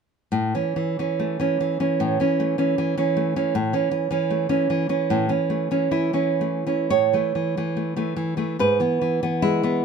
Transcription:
0.32 0.53 A2 medium
0.55 0.75 E3 soft
0.55 0.98 C#4 soft
0.76 0.98 E3 soft
0.99 1.38 E3 soft
0.99 1.39 C#4 soft
1.19 2.38 A3 soft
1.40 1.59 E3 soft
1.40 1.79 C#4 soft
1.60 1.79 E3 soft
1.80 2.19 E3 soft
1.80 2.20 C#4 soft
2.00 2.18 A2 medium
2.20 2.57 E3 soft
2.20 2.57 C#4 medium
2.40 3.15 A3 soft
2.58 2.77 E3 soft
2.58 2.97 C#4 soft
2.78 2.96 E3 medium
2.98 3.35 E3 medium
2.98 3.35 C#4 medium
3.17 3.54 A3 soft
3.36 3.53 E3 soft
3.36 3.53 C#4 medium
3.55 3.73 A2 medium
3.73 3.90 E3 soft
3.73 4.10 C#4 medium
3.91 4.09 E3 soft
4.11 4.48 E3 soft
4.11 4.48 C#4 medium
4.30 5.49 A3 soft
4.49 4.69 E3 soft
4.49 4.88 C#4 medium
4.70 4.88 E3 medium
4.89 5.28 E3 medium
4.89 5.28 C#4 soft
5.10 5.29 A2 medium
5.29 5.70 E3 soft
5.29 5.70 C#4 medium
5.50 6.40 A3 soft
5.71 5.90 E3 soft
5.71 6.13 C#4 soft
5.91 6.12 E3 soft
5.91 6.87 E4 medium
6.13 6.65 E3 soft
6.13 6.66 C#4 soft
6.41 6.91 A3 soft
6.67 6.89 E3 soft
6.67 6.89 C#4 soft
6.90 7.13 A2 soft
6.90 8.54 C#5 medium
7.13 7.34 E3 soft
7.13 7.56 A3 soft
7.35 7.56 E3 soft
7.57 7.95 E3 soft
7.57 7.75 A3 soft
7.77 7.96 A3 soft
7.96 8.15 E3 soft
7.96 8.36 A3 soft
8.16 8.36 E3 soft
8.37 8.56 E3 soft
8.37 8.56 A3 soft
8.59 8.79 G#2 medium
8.59 9.38 B4 medium
8.80 9.00 E3 soft
8.80 9.21 B3 soft
9.01 9.22 E3 soft
9.23 9.62 E3 soft
9.23 9.63 B3 medium
9.42 9.85 G#3 soft
9.42 9.85 E4 medium
9.63 9.83 E3 soft
9.63 9.85 B3 medium

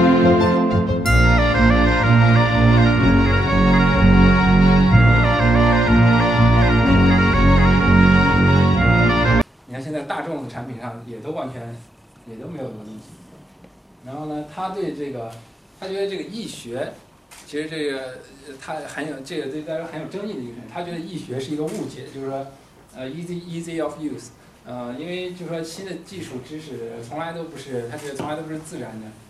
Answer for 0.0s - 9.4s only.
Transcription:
0.00 0.53 F3 medium
0.00 0.85 F3 medium
0.00 0.85 A3 medium
0.00 0.81 C4 medium
0.00 0.86 C4 medium
0.00 0.53 F4 medium
0.00 0.54 F4 medium
0.00 0.86 F4 medium
0.00 0.85 C5 medium
0.23 0.30 F2 soft
0.23 0.31 C5 soft
0.40 0.47 F2 medium
0.40 0.55 A5 medium
0.71 0.79 F2 soft
0.71 0.78 F5 soft
0.88 0.95 F2 soft
0.88 0.95 C5 soft
1.05 1.49 A#1 soft
1.05 1.49 A#2 medium
1.05 1.40 F5 medium
1.05 triangle soft
1.20 1.70 D4 soft
1.20 1.68 F4 soft
1.20 1.69 A#5 soft
1.38 1.53 D5 medium
1.54 1.97 A#1 medium
1.54 1.97 A#2 soft
1.54 1.72 C5 medium
1.69 2.19 D4 soft
1.69 2.17 F4 soft
1.69 1.85 D5 medium
1.69 2.18 A#5 soft
1.86 2.05 C5 medium
2.03 2.46 A#1 medium
2.03 2.46 A#2 medium
2.03 2.37 A#4 medium
2.18 2.67 D4 soft
2.18 2.66 F4 soft
2.18 2.66 A#5 soft
2.36 2.80 D5 medium
2.52 2.94 A#1 medium
2.52 2.94 A#2 medium
2.67 3.00 D4 soft
2.67 2.99 F4 soft
2.67 2.99 A#5 soft
2.78 2.85 C5 medium
2.85 3.27 A#4 medium
2.99 3.43 F#1 soft
2.99 3.42 F#2 medium
2.99 3.15 C#4 soft
2.99 3.14 F#4 soft
2.99 3.15 A#5 soft
3.15 3.63 C#4 soft
3.15 3.62 F#4 soft
3.15 3.62 A#5 soft
3.26 3.32 G#4 soft
3.32 3.39 A#4 medium
3.47 3.91 F#1 soft
3.47 3.91 F#2 soft
3.47 3.71 C#5 medium
3.63 4.11 C#4 soft
3.63 4.09 F#4 soft
3.63 4.10 A#5 soft
3.73 3.76 G#4 medium
3.79 3.95 A#4 medium
3.96 4.39 F#1 medium
3.96 4.38 F#2 medium
3.96 4.74 A#4 medium
4.10 4.59 C#4 soft
4.10 4.58 F#4 soft
4.10 4.59 A#5 soft
4.43 4.86 F#1 medium
4.43 4.86 F#2 medium
4.59 4.92 C#4 soft
4.59 4.91 F#4 soft
4.59 4.91 A#5 soft
4.91 5.34 A#1 soft
4.91 5.34 A#2 medium
4.91 5.37 A#2 medium
4.91 5.25 F5 medium
5.07 5.55 D4 soft
5.07 5.54 F4 soft
5.07 5.55 A#5 soft
5.24 5.42 D5 medium
5.39 5.82 A#1 medium
5.39 5.82 A#2 soft
5.39 5.57 C5 medium
5.56 6.03 D4 soft
5.56 6.03 F4 soft
5.56 5.74 D5 medium
5.56 6.02 A#5 soft
5.73 5.89 C5 medium
5.88 6.30 A#1 soft
5.88 6.31 A#2 medium
5.88 6.22 A#4 medium
6.03 6.51 D4 soft
6.03 6.51 F4 soft
6.03 6.51 A#5 soft
6.20 6.64 D5 medium
6.37 6.79 A#1 medium
6.37 6.78 A#2 medium
6.52 6.83 D4 soft
6.52 6.83 F4 soft
6.52 6.83 A#5 soft
6.62 6.71 C5 medium
6.69 7.12 A#4 medium
6.84 7.27 F#1 medium
6.84 7.27 F#2 medium
6.84 7.00 C#4 soft
6.84 7.00 F#4 soft
6.84 6.99 A#5 soft
7.00 7.47 C#4 soft
7.00 7.46 F#4 soft
7.00 7.47 A#5 soft
7.10 7.17 G#4 medium
7.18 7.35 A#4 medium
7.33 7.75 F#1 medium
7.33 7.75 F#2 soft
7.33 7.60 C#5 medium
7.47 7.96 C#4 soft
7.47 7.94 F#4 soft
7.47 7.95 A#5 soft
7.59 7.66 G#4 medium
7.65 7.80 A#4 medium
7.80 8.23 F#1 medium
7.80 8.22 F#2 medium
7.80 8.58 A#4 medium
7.96 8.43 C#4 soft
7.96 8.43 F#4 medium
7.96 8.43 A#5 soft
8.28 8.71 F#1 medium
8.28 8.70 F#2 medium
8.44 8.75 C#4 soft
8.44 8.76 F#4 soft
8.44 8.75 A#5 soft
8.76 9.19 A#1 medium
8.76 9.18 A#2 medium
8.76 9.06 F5 medium
8.92 9.39 D4 soft
8.92 9.39 F4 soft
8.92 9.38 A#5 soft
9.09 9.24 D5 medium
9.24 9.41 A#1 medium
9.24 9.41 A#2 medium
9.24 9.41 C5 medium

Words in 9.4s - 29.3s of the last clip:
你看现在大众的产品上也都完全也都没有这个东西。然后呢，他对这个，他觉得这个易学，其实这个他很有这个对大家很有争议的一个事情。他觉得易学是一个误解，就是说，呃，easy easy of use，呃，因为就是说新的技术知识从来都不是，他觉得从来都不是自然的，